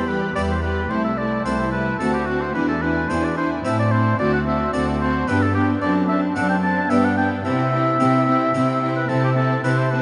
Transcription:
Already playing: harpsichord E2 B3 E4 G4, cello section E2
0.08 viola section G3, violin section G4 B5, oboe B4
0.35 cello section E2, harpsichord E2 B3 E4 G4, viola section G3, violin section G4 B5, oboe D5
0.51 oboe C5
0.63 viola section G3, violin section G4 B5, oboe B4
0.90 cello section C2, harpsichord C2, viola section A3, violin section E4 A5, oboe C5
1.04 oboe E5
1.17 viola section A3, violin section E4 A5, oboe D5
1.45 cello section C2, harpsichord C2 C4 E4 A4, viola section A3, violin section E4 A5, oboe C5
1.71 viola section A3, violin section E4 A5, oboe B4
1.99 cello section D2, harpsichord D2 C4 F#4 A4, viola section C4, violin section F#4 A5, oboe A4
2.14 oboe G4
2.27 viola section C4, oboe F#4, violin section F#4 A5
2.41 oboe C5
2.54 cello section E2, harpsichord E2, viola section D4, violin section E4 G#5, oboe B4
2.69 oboe A4
2.81 viola section D4, violin section E4 G#5, oboe B4
3.09 cello section E2, harpsichord E2 D4 E4 G#4, viola section D4, violin section E4 G#5, oboe C5
3.25 oboe D5
3.37 viola section D4, violin section E4 G#5, oboe C5
3.64 cello section A2, harpsichord A2 C4 E4 A4, viola section C4, violin section E4 A5, oboe E5
3.80 oboe D5
3.91 viola section C4, violin section E4 A5, oboe C5
4.18 cello section D2, harpsichord D2, viola section C4, violin section F#4 A5, oboe D5
4.33 oboe F#5
4.46 viola section C4, violin section F#4 A5, oboe E5
4.73 cello section D2, harpsichord D2 C4 D4 F#4, viola section C4, violin section F#4 A5, oboe D5
5.00 viola section C4, violin section F#4 A5, oboe C5
5.28 cello section G2, harpsichord G2 B3 D4 G4, viola section B3, violin section D4 G5, oboe B4
5.42 oboe A4
5.55 viola section B3, violin section D4 G5, oboe G4
5.81 harpsichord F#2, cello section F#2, viola section C4, violin section D4 A5, oboe D5
6.08 viola section C4, violin section D4 A5, oboe E5
6.35 harpsichord F#2 C4 D4 A4, cello section F#2, viola section C4, violin section D4 A5, oboe F#5
6.50 oboe G5
6.62 viola section C4, violin section D4 A5, oboe A5
6.90 cello section G2, harpsichord G2 B3 D4 G4, viola section B3, violin section D4 G5, oboe E5
7.05 oboe F#5
7.17 viola section B3, violin section D4 G5, oboe G5
7.45 cello section C3, harpsichord C3, viola section C4, violin section E4 G5, oboe E5
7.72 viola section C4, violin section E4 G5
8.00 cello section C3, harpsichord C3 C4 G4, viola section C4, violin section E4 G5
8.28 viola section C4, violin section E4 G5
8.54 harpsichord C3 C4 G4, cello section C3, viola section C4, violin section E4 G5
8.82 viola section C4, violin section E4 G5
8.96 oboe B4
9.09 harpsichord C3, cello section C3, viola section C4, violin section E4 A5, oboe A4
9.24 oboe G4
9.37 viola section C4, violin section E4 A5, oboe A4
9.64 cello section C3, harpsichord C3 C4 E4, viola section C4, violin section E4 A5, oboe B4
9.78 oboe C5
9.91 viola section C4, violin section E4 A5, oboe B4

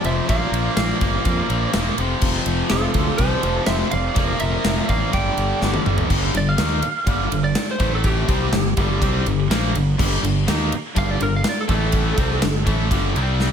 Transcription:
Already playing: distorted electric guitar F2 C3 F3
0.03 fingered electric bass F1, distorted electric guitar F2 C3 F3, lead electric guitar C5 E5, ride
0.07 distorted electric guitar F2
0.27 fingered electric bass A#1, distorted electric guitar A#2 F3 A#3, lead electric guitar D5 F5, kick, ride
0.52 fingered electric bass A#1, distorted electric guitar A#2 F3 A#3, ride
0.77 fingered electric bass A#1, distorted electric guitar A#2 F3 A#3, lead electric guitar D5 F5, snare, ride
1.00 fingered electric bass G1, distorted electric guitar A#2 F3 A#3, kick, ride
1.05 distorted electric guitar A#2
1.24 fingered electric bass F2, distorted electric guitar A#2 F3 A#3, kick, ride
1.49 fingered electric bass A#1, distorted electric guitar A#2 F3 A#3, ride
1.73 fingered electric bass E1, distorted electric guitar A#2 F3 A#3, snare, ride
1.98 fingered electric bass F1, distorted electric guitar F2 C3 F3, ride
2.21 fingered electric bass F1, distorted electric guitar F2 C3 F3, kick, crash
2.46 fingered electric bass F1, distorted electric guitar F2 C3 F3, ride
2.70 fingered electric bass F1, distorted electric guitar F2 C3 F3, lead electric guitar A4, snare, ride
2.74 lead electric guitar F4
2.94 fingered electric bass D2, distorted electric guitar F2 C3 F3, kick, ride
3.18 fingered electric bass C2, distorted electric guitar F2 C3 F3, lead electric guitar A4 C5, kick, ride
3.43 fingered electric bass F1, distorted electric guitar F2 C3 F3, ride
3.66 fingered electric bass F1, distorted electric guitar F2 C3 F3, lead electric guitar C5 E5, snare, ride
3.91 fingered electric bass F1, distorted electric guitar F2 C3 F3, lead electric guitar D5 F5, ride
4.16 fingered electric bass F1, distorted electric guitar A#2 F3 A#3, kick, ride
4.40 fingered electric bass F1, distorted electric guitar A#2 F3 A#3, lead electric guitar A#4 E5, ride
4.64 fingered electric bass F1, distorted electric guitar A#2 F3 A#3, snare, ride
4.88 fingered electric bass A1, distorted electric guitar A#2 F3 A#3, lead electric guitar D5 F5, kick, ride
5.12 fingered electric bass G1, distorted electric guitar G2 D3 G3, lead electric guitar D5 G5, kick, ride
5.37 fingered electric bass G1, distorted electric guitar G2 D3 G3, ride
5.62 fingered electric bass G1, distorted electric guitar G2 D3 G3, snare
5.74 high tom
5.86 fingered electric bass G1, distorted electric guitar G2 D3 G3, mid tom
5.90 distorted electric guitar G2
5.98 floor tom
6.10 fingered electric bass G1, distorted electric guitar G2 D3 G3, kick, crash
6.34 fingered electric bass G1, distorted electric guitar G2 D3, lead electric guitar D5, ride
6.49 lead electric guitar F5
6.58 fingered electric bass D#2, distorted electric guitar D#3 A#3 D#4, snare, ride
6.82 muted fingered electric bass stroke, muted distorted electric guitar stroke, ride
7.06 fingered electric bass G1, distorted electric guitar G2 D3 G3, kick, ride
7.32 fingered electric bass G1, distorted electric guitar G2 D3, ride
7.44 lead electric guitar D5
7.55 snare, ride
7.71 lead electric guitar C5
7.80 fingered electric bass A1, distorted electric guitar A2 E3 A3, kick, ride
7.95 lead electric guitar A4
8.04 lead electric guitar G4, kick, ride
8.28 fingered electric bass C2, distorted electric guitar C3 G3 C4, kick, ride
8.52 fingered electric bass G1, distorted electric guitar G2 D3, snare, ride
8.77 fingered electric bass G1, distorted electric guitar G2 D3 G3, kick, ride
9.01 fingered electric bass C2, distorted electric guitar C3 G3 C4, kick, ride
9.26 fingered electric bass G1, distorted electric guitar G2 D3, ride
9.50 fingered electric bass A#1, distorted electric guitar A#2 F3 A#3, snare, ride
9.74 fingered electric bass G1, distorted electric guitar G2 D3, ride
9.98 fingered electric bass G1, distorted electric guitar G2 D3 G3, kick, crash
10.22 fingered electric bass G1, distorted electric guitar G2 D3, ride
10.47 fingered electric bass D#2, distorted electric guitar D#3 A#3 D#4, snare, ride
10.72 muted distorted electric guitar stroke, muted fingered electric bass stroke, ride
10.96 fingered electric bass G1, distorted electric guitar G2 D3 G3, lead electric guitar F5, kick, ride
11.11 lead electric guitar D5
11.20 fingered electric bass G1, distorted electric guitar G2 D3, lead electric guitar A#4, ride
11.36 lead electric guitar F5
11.44 snare, ride
11.49 lead electric guitar D5
11.61 lead electric guitar A4
11.68 fingered electric bass A1, distorted electric guitar A2 E3 A3, lead electric guitar A4, kick, ride
11.92 kick, ride
12.17 fingered electric bass C2, distorted electric guitar C3 G3 C4, kick, ride
12.42 fingered electric bass G1, distorted electric guitar G2 D3, snare, ride
12.66 fingered electric bass A1, distorted electric guitar A2 E3 A3, kick, ride
12.91 fingered electric bass G1, distorted electric guitar G2 D3 G3, kick, ride
13.15 fingered electric bass C2, distorted electric guitar C3 G3 C4, ride
13.40 snare

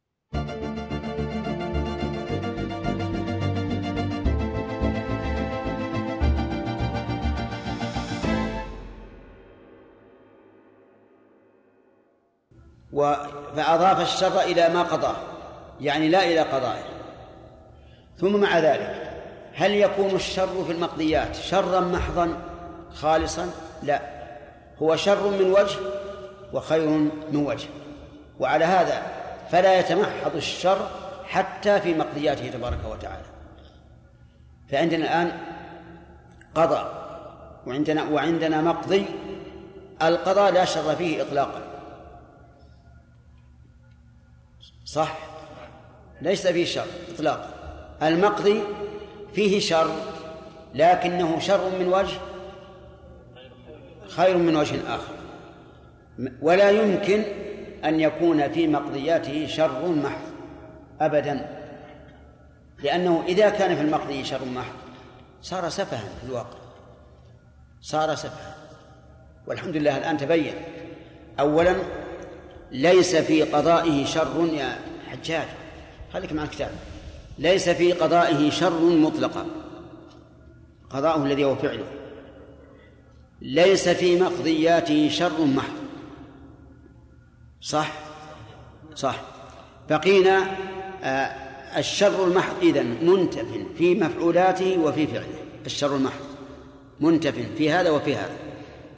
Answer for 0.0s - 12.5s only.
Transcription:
0.33 cello section D2, double bass section D2, tuba D2, trombone section F3 A3, string section F3 D4 A4 D5, viola section A3, french horn section A4, violin section D5 F5, taiko
0.47 cello section D2, viola section A3, violin section D5 F5
0.61 tuba D2, double bass section D2, cello section D2, viola section A3, violin section D5 F5
0.76 cello section D2, viola section A3, violin section D5 F5
0.89 tuba D2, cello section D2, double bass section D2, viola section A3, violin section D5 F5
1.03 cello section D2, viola section A3, violin section D5 F5
1.17 double bass section D2, tuba D2, cello section D2, viola section A3, violin section D5 F5
1.30 cello section D2, viola section A3, violin section D5 F5
1.43 double bass section D2, tuba D2, cello section D2, viola section A3, french horn section F4, violin section F5
1.48 violin section D5
1.59 cello section D2, viola section A3, violin section D5 F5
1.73 double bass section D2, cello section D2, tuba D2, viola section A3, violin section D5 F5
1.86 cello section D2, viola section A3, violin section D5 F5
1.99 double bass section D2, tuba D2, cello section D2, viola section A3, violin section D5 F5
2.13 cello section D2, viola section A3, violin section D5 F5
2.28 double bass section G1, tuba G1, cello section G2, viola section A#3, trombone section A#3, french horn section E4, string section A#4, violin section D5 F5
2.42 cello section G2, viola section A#3, violin section D5 F5
2.57 double bass section G1, tuba G1, cello section G2, viola section A#3, violin section D5 F5
2.69 cello section G2, viola section A#3, violin section D5 F5
2.83 double bass section G1, tuba G1, cello section G2, viola section A#3, violin section D5 F5
2.98 cello section G2, viola section A#3, violin section D5 F5
3.12 double bass section G1, tuba G1, cello section G2, viola section A#3, violin section D5 F5
3.25 cello section G2, viola section A#3, violin section D5 F5
3.40 double bass section G1, tuba G1, cello section G2, viola section A#3, french horn section D4, violin section D5 F5
3.54 cello section G2, viola section A#3, violin section D5 F5
3.68 double bass section G1, tuba G1, cello section G2, viola section A#3, violin section D5 F5
3.82 cello section G2, viola section A#3, violin section D5 F5
3.96 double bass section G1, tuba G1, cello section G2, viola section A#3, violin section D5 F5
4.10 cello section G2, viola section A#3, violin section D5 F5
4.23 double bass section A1, tuba A1, cello section A2, trombone section E3 C4, viola section C4, string section C4 E4 A4 E5, french horn section A4, violin section C5 E5, taiko
4.38 cello section A2, viola section C4, violin section C5 E5
4.53 double bass section A1, tuba A1, cello section A2, viola section C4, violin section C5 E5
4.67 cello section A2, viola section C4, violin section C5 E5
4.80 double bass section A1, tuba A1, cello section A2, viola section C4, violin section C5 E5, taiko
4.93 cello section A2, viola section C4, violin section C5 E5
5.07 double bass section A1, tuba A1, cello section A2, viola section C4, violin section C5 E5
5.22 cello section A2, viola section C4, violin section C5 E5, taiko
5.34 double bass section A1, tuba A1, cello section A2, viola section C4, french horn section E4, violin section C5 E5
5.50 cello section A2, viola section C4, violin section C5 E5
5.64 tuba A1, double bass section A1, cello section A2, viola section C4, violin section C5 E5
5.78 cello section A2, viola section C4, violin section C5 E5
5.92 tuba A1, double bass section A1, cello section A2, viola section C4, violin section C5 E5
6.06 cello section A2, viola section C4, violin section C5 E5
6.20 tuba A#1, double bass section A#1, cello section A#2, string section F3 D4 A#4 G5, trombone section F3 G3, viola section D4, french horn section E4, violin section F5 G5, taiko, cymbal swell
6.36 cello section A#2, viola section D4, violin section F5 G5
6.50 tuba A#1, double bass section A#1, cello section A#2, viola section D4, violin section F5 G5
6.64 cello section A#2, viola section D4, violin section F5 G5
6.77 tuba A#1, double bass section A#1, cello section A#2, french horn section D4, viola section D4, violin section F5 G5, taiko
6.93 cello section A#2, viola section D4, violin section F5 G5
7.07 tuba A#1, double bass section A#1, cello section A#2, viola section D4, violin section F5 G5
7.22 cello section A#2, viola section D4, violin section F5 G5, taiko
7.36 tuba A#1, double bass section A#1, cello section A#2, viola section D4, violin section F5 G5
7.51 cello section A#2, viola section D4, violin section F5 G5
7.65 tuba A#1, double bass section A#1, cello section A#2, viola section D4, violin section F5 G5
7.79 cello section A#2, viola section D4, violin section F5 G5
7.93 tuba A#1, double bass section A#1, cello section A#2, viola section D4, violin section F5 G5
8.08 cello section A#2, viola section D4, violin section F5 G5
8.22 tuba A1, double bass section A1, cello section A2, trombone section E3 C4, french horn section A3, string section C4 E4 A4 A5, viola section E4, violin section C5 E5, impact

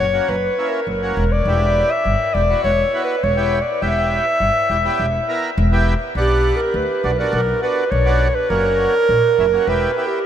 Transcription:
Already playing: clarinet C#5
0.00 upright bass F#1
0.13 accordion A#3 C#4 F#4
0.29 upright bass F#1, clarinet B4
0.58 accordion A#3 C#4 E4
0.69 clarinet A#4
0.87 upright bass F#1, clarinet A#4
1.02 accordion A#3 C#4 F#4
1.17 upright bass E1
1.32 clarinet D5
1.45 upright bass E1, accordion B3 E4 G4
1.91 clarinet E5
2.05 upright bass G1
2.34 upright bass E1, accordion E4 G4, clarinet D5
2.49 accordion B3 E4 F#4
2.64 upright bass E1, clarinet C#5
2.93 accordion B3 E4 F#4
3.04 clarinet B4
3.23 upright bass E1, clarinet C#5
3.37 accordion B3 E4 G4
3.62 clarinet D5
3.81 upright bass E1, accordion B3 E4 G4, clarinet E5
4.40 upright bass G1
4.69 upright bass E1, accordion E4 G4
4.84 accordion B3 E4 G4
4.99 upright bass E1
5.29 accordion B3 E4 A#4
5.58 upright bass E1
5.72 accordion B3 E4 G4
6.15 upright bass B1, accordion B3 D4 F#5
6.20 clarinet G4
6.56 clarinet A#4
6.74 upright bass D2, clarinet B4
7.04 upright bass B1, accordion D4 F#4
7.19 accordion B3 D4 F#4, clarinet A#4
7.33 upright bass B1, clarinet A#4
7.62 accordion B3 D4 F#4, clarinet B4
7.91 upright bass B1, clarinet C#5
8.05 accordion B3 D4 F#4
8.35 clarinet B4
8.49 upright bass F#1, accordion A#3 C#4 F#4, clarinet A#4
9.09 upright bass A#1
9.38 upright bass F#1, accordion C#4 E4
9.53 accordion A#3 C#4 F#4
9.67 upright bass E1, accordion B3 E4 G4, clarinet B4
9.97 accordion B3 E4 G4
10.07 clarinet G4

